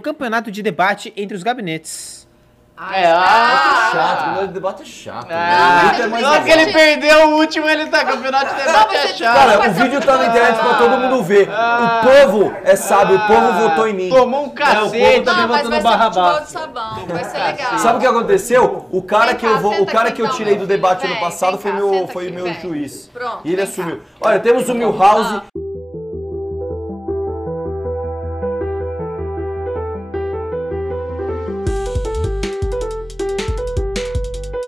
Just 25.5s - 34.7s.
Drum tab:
CC |----------------|----------------|----------------|----------------|
HH |----------------|----------------|----------------|----------------|
SD |----------------|----------------|----------------|----------------|
BD |----------------|----------------|----------------|----------------|

CC |x---------------|----------------|
HH |xxxxxxx-xxxxxx-x|xxxxxxx-xxxxxx-x|
SD |--------o-------|--o-----o-------|
BD |o--o--o---o-----|---o--o---o-----|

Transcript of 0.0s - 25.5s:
campeonato de debate entre os gabinetes. É, ah, Chato, o debate é chato. Ah, O vídeo é só que ele perdeu o último, ele tá campeonato de debate é chato. Cara, o vídeo é tá na internet pra todo mundo ver. O povo é sábio, o povo votou em mim. Tomou um cacete. Também Não, mas votou vai no ser Barra futebol Baixa. de sabão. Vai ser legal. Sabe o que aconteceu? O cara Vem que eu vou, o cara que eu tirei do debate ano passado foi cá, meu, foi meu juiz. Pronto, E ele assumiu. cá. Olha, temos o Milhouse.